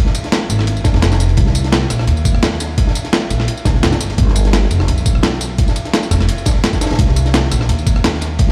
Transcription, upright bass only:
0.50 0.85 G#1 medium
0.85 0.93 F1 medium
0.94 1.36 F1 medium
1.37 1.89 C2 loud
1.90 2.06 A#1 medium
2.07 2.76 D#2 loud
3.30 3.46 A#1 medium
3.65 3.85 C2 loud
3.83 4.17 G1 medium
4.18 4.69 G1 loud
4.71 4.87 F1 medium
4.88 5.57 B1 loud
6.11 6.27 F1 medium
6.91 6.98 B1 medium
6.99 7.50 C2 loud
7.51 7.67 A#1 medium
7.69 8.38 D#2 loud

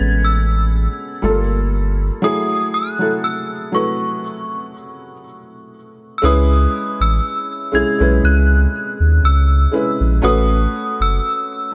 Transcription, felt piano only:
0.00 1.11 G#3 medium
0.00 1.24 B3 loud
0.00 1.24 C#4 loud
0.00 1.25 G#4 loud
0.00 1.24 A4 loud
0.00 1.12 B4 medium
1.22 2.04 G3 medium
1.22 1.30 A3 medium
1.22 2.05 F4 medium
1.22 2.05 A4 medium
1.29 2.08 A#3 medium
2.22 2.74 F#3 medium
2.22 2.74 A3 medium
2.22 2.75 E4 medium
2.22 2.75 G#4 loud
2.99 3.51 F#3 medium
2.99 3.51 A3 medium
2.99 3.52 E4 medium
2.99 3.52 A4 medium
3.72 5.11 F#3 medium
3.72 5.11 A3 medium
3.72 5.12 E4 medium
3.72 5.12 B4 medium
6.22 7.26 G#3 medium
6.22 7.26 C#4 medium
6.22 7.27 E4 medium
6.22 7.27 B4 loud
7.72 7.91 G#3 medium
7.72 7.91 C#4 medium
7.72 7.92 E4 medium
7.72 7.92 G#4 medium
7.99 9.18 G#3 medium
7.99 9.18 C#4 medium
7.99 9.19 E4 medium
7.99 9.19 B4 medium
9.72 10.08 G#3 medium
9.72 10.08 C#4 medium
9.72 10.09 E4 medium
9.72 10.09 B4 medium
10.22 11.26 A3 medium
10.22 11.26 C#4 medium
10.22 11.26 F#4 loud
10.22 11.27 B4 loud

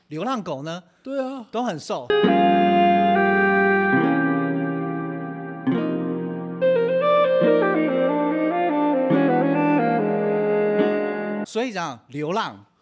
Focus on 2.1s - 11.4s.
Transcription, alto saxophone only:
2.10 2.30 G#4 medium
2.28 3.17 F4 medium
3.16 4.55 G4 medium
6.62 6.77 C5 medium
6.76 6.90 A#4 medium
6.89 7.03 C5 medium
7.02 7.26 D5 medium
7.25 7.49 C5 medium
7.48 7.64 A#4 medium
7.62 7.77 G4 medium
7.75 7.90 D#4 medium
7.88 8.10 C4 medium
8.09 8.33 D4 medium
8.31 8.53 D#4 medium
8.52 8.71 F4 medium
8.70 8.95 D4 medium
8.94 9.17 C4 medium
9.15 9.31 C#4 medium
9.29 9.44 B3 medium
9.42 9.56 C#4 medium
9.54 9.81 D4 medium
9.79 10.01 A#3 medium
9.99 11.45 G#3 medium

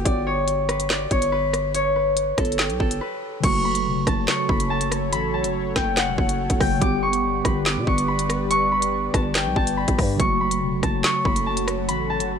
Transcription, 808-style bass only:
0.06 1.07 G1 loud
1.11 2.34 G1 loud
2.38 2.71 G1 loud
2.70 2.80 B1 loud
2.80 3.00 G1 loud
3.44 3.87 F#1 loud
3.86 3.98 E1 loud
3.96 4.06 F#1 loud
4.07 4.27 F#1 loud
4.49 5.14 F#1 loud
5.12 5.46 A1 loud
5.44 5.74 F#1 loud
5.76 6.09 F#1 loud
6.08 6.18 E1 loud
6.18 6.49 F#1 loud
6.50 6.60 F#1 loud
6.61 6.81 F#1 loud
6.82 7.42 G1 loud
7.45 7.78 G1 loud
7.77 7.87 B2 loud
7.87 9.10 G1 loud
9.14 9.47 G1 loud
9.46 9.56 B1 loud
9.56 9.87 G1 loud
9.88 9.98 G1 loud
9.99 10.19 G2 loud
10.20 10.63 F#1 loud
10.62 10.74 E1 loud
10.72 10.82 F#1 loud
10.83 11.03 F#1 loud
11.25 11.90 F#1 loud
11.89 12.22 A1 loud
12.20 12.39 F#1 loud

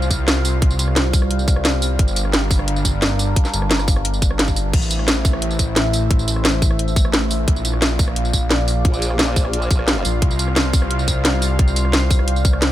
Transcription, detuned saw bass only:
0.00 0.61 C2 loud
0.62 1.98 C2 medium
1.99 3.35 G1 loud
3.53 4.72 G1 loud
4.73 6.09 A1 medium
6.11 7.46 A1 medium
7.48 8.84 A#1 medium
10.05 10.21 A#1 loud
10.22 11.58 C2 loud

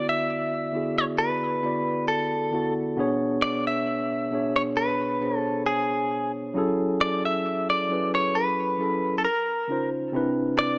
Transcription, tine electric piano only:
0.00 0.28 D3 loud
0.00 0.28 B3 loud
0.00 0.29 E4 loud
0.00 0.29 F#4 loud
0.00 0.30 D5 loud
0.72 1.33 D3 medium
0.72 1.34 B3 medium
0.72 1.34 E4 medium
0.72 1.35 F#4 medium
0.76 1.35 G#4 medium
1.62 2.23 D3 medium
1.62 2.23 B3 medium
1.62 2.24 E4 medium
1.62 2.24 F#4 medium
1.62 2.25 D5 medium
2.51 2.83 D3 medium
2.51 2.83 B3 medium
2.51 2.84 E4 medium
2.51 2.84 F#4 medium
2.55 2.85 A4 medium
2.96 3.86 B2 loud
2.96 3.86 B3 loud
2.96 3.87 D4 loud
2.96 3.87 G#4 loud
2.96 3.88 C#5 loud
4.30 4.92 B2 medium
4.30 4.92 B3 medium
4.30 4.93 D4 medium
4.30 4.93 G#4 medium
4.35 4.94 C#5 medium
5.20 6.10 B2 medium
5.20 6.10 B3 medium
5.20 6.11 D4 medium
5.20 6.11 G#4 medium
5.24 5.29 C5 medium
5.31 6.15 C#5 medium
6.54 7.44 F#3 loud
6.54 7.45 C#4 loud
6.54 7.45 E4 loud
6.54 7.46 G#4 loud
6.58 7.46 A4 loud
7.89 8.50 F#3 medium
7.89 8.50 C#4 medium
7.89 8.51 E4 medium
7.89 8.51 G#4 medium
7.93 8.52 B4 medium
8.78 9.23 F#3 medium
8.78 9.24 C#4 medium
8.78 9.24 E4 medium
8.78 9.25 G#4 medium
8.78 9.25 A4 medium
9.68 9.99 C#3 medium
9.68 10.00 C#4 medium
9.68 10.00 D#4 medium
9.68 10.01 F4 medium
9.72 10.01 C5 medium
10.12 10.78 C3 loud
10.12 10.78 C4 loud
10.12 10.78 D4 loud
10.12 10.78 E4 loud
10.12 10.78 B4 loud

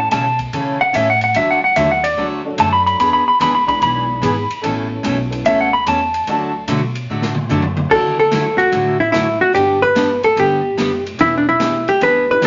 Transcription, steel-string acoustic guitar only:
0.11 0.24 C#3 medium
0.11 0.24 E3 medium
0.11 0.24 A3 medium
0.11 0.25 C#4 medium
0.11 0.25 A4 medium
0.53 0.76 C#3 medium
0.53 0.76 E3 medium
0.53 0.77 A3 medium
0.53 0.77 C#4 medium
0.53 0.77 A4 medium
0.93 1.06 C#3 medium
0.93 1.06 E3 medium
0.93 1.06 A3 medium
0.93 1.07 C#4 medium
0.93 1.07 A4 medium
1.35 1.58 D3 medium
1.35 1.58 F#3 medium
1.35 1.59 A3 medium
1.35 1.59 D4 medium
1.35 1.59 F#4 medium
1.76 1.88 D3 medium
1.76 1.89 F#3 medium
1.76 1.89 A3 medium
1.76 1.89 D4 medium
1.76 1.89 F#4 medium
2.17 2.40 D3 medium
2.17 2.41 F#3 medium
2.17 2.41 A3 medium
2.17 2.41 D4 medium
2.17 2.41 F#4 medium
2.58 2.70 D3 medium
2.58 2.70 F#3 medium
2.58 2.71 A3 medium
2.58 2.71 D4 medium
2.58 2.71 F#4 medium
3.00 3.22 E3 medium
3.00 3.23 B3 medium
3.00 3.23 D4 medium
3.00 3.23 G#4 medium
3.40 3.52 E3 medium
3.40 3.53 B3 medium
3.40 3.53 D4 medium
3.40 3.53 G#4 loud
3.81 4.04 E3 medium
3.81 4.05 B3 medium
3.81 4.04 D4 medium
3.81 4.05 G#4 medium
4.22 4.34 E3 medium
4.22 4.34 B3 medium
4.22 4.35 D4 medium
4.22 4.35 G#4 medium
4.63 4.86 B2 medium
4.63 4.86 E3 medium
4.63 4.87 A3 medium
4.63 4.87 C#4 medium
4.63 4.87 A4 medium
5.03 5.16 B2 medium
5.03 5.16 E3 medium
5.03 5.16 A3 medium
5.03 5.17 C#4 medium
5.03 5.17 A4 medium
5.45 5.68 B2 medium
5.45 5.68 E3 medium
5.45 5.68 A3 medium
5.45 5.69 C#4 medium
5.45 5.69 A4 medium
5.86 5.98 B2 medium
5.86 5.99 E3 medium
5.86 5.99 A3 medium
5.86 5.99 C#4 medium
5.86 5.99 A4 medium
6.27 6.50 D3 medium
6.27 6.50 F#3 medium
6.27 6.51 A3 medium
6.27 6.51 D4 medium
6.27 6.51 F#4 medium
6.68 6.80 D3 medium
6.68 6.80 F#3 medium
6.68 6.81 A3 medium
6.68 6.81 D4 medium
6.68 6.81 F#4 medium
7.10 7.33 D3 medium
7.10 7.33 F#3 medium
7.10 7.33 A3 medium
7.10 7.33 D4 medium
7.10 7.33 F#4 medium
7.50 7.62 D3 medium
7.50 7.62 F#3 medium
7.50 7.63 A3 medium
7.50 7.63 D4 medium
7.50 7.63 F#4 medium
7.91 8.14 D3 soft
7.91 8.14 F#3 medium
7.91 8.14 A3 medium
7.91 8.14 E4 medium
7.91 8.14 F#4 medium
8.31 8.44 D3 medium
8.31 8.44 F#3 medium
8.31 8.44 A3 medium
8.31 8.44 E4 medium
8.31 8.45 F#4 medium
8.72 8.95 D3 medium
8.72 8.95 F#3 medium
8.72 8.96 A3 soft
8.72 8.96 E4 medium
8.72 8.96 F#4 medium
9.12 9.25 D3 medium
9.12 9.25 F#3 medium
9.12 9.26 A3 medium
9.12 9.26 E4 medium
9.12 9.26 F#4 medium
9.53 9.77 D3 medium
9.53 9.77 G3 medium
9.53 9.78 B3 medium
9.53 9.77 D4 medium
9.53 9.78 G4 medium
9.95 10.08 D3 medium
9.95 10.08 G3 medium
9.95 10.08 B3 medium
9.95 10.08 D4 medium
9.95 10.08 G4 medium
10.36 10.59 D3 soft
10.36 10.60 G3 medium
10.36 10.60 B3 medium
10.36 10.60 D4 medium
10.36 10.60 G4 medium
10.77 10.90 D3 medium
10.77 10.90 G3 medium
10.77 10.90 B3 medium
10.77 10.90 D4 medium
10.77 10.90 G4 medium
11.19 11.42 E3 medium
11.19 11.42 B3 medium
11.19 11.42 D4 medium
11.19 11.42 G4 medium
11.60 11.72 E3 medium
11.60 11.72 B3 medium
11.60 11.72 D4 medium
11.60 11.73 G4 medium
12.01 12.24 E3 medium
12.01 12.24 B3 soft
12.01 12.24 D4 medium
12.01 12.25 G4 medium
12.42 12.47 E3 medium
12.42 12.47 B3 medium
12.42 12.47 D4 medium
12.42 12.47 G4 medium

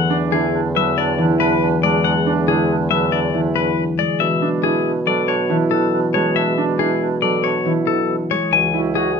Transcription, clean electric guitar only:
0.00 0.17 F#5 medium
0.32 0.60 G#4 medium
0.76 1.03 E5 medium
0.98 1.25 D5 medium
1.40 1.68 B4 medium
1.83 2.11 D5 medium
2.04 2.32 F#5 medium
2.48 2.76 G#4 medium
2.91 3.19 E5 medium
3.12 3.40 D5 medium
3.56 3.84 B4 medium
3.99 4.27 D5 medium
4.20 4.48 E5 medium
4.63 4.91 G#4 medium
5.07 5.35 D5 medium
5.28 5.56 C#5 medium
5.71 5.99 A4 medium
6.14 6.42 C#5 medium
6.36 6.64 E5 medium
6.79 7.07 G#4 medium
7.22 7.50 D5 medium
7.44 7.72 C#5 medium
7.87 8.15 A4 medium
8.31 8.59 C#5 medium
8.53 8.80 G#5 medium
8.95 9.19 G#4 medium

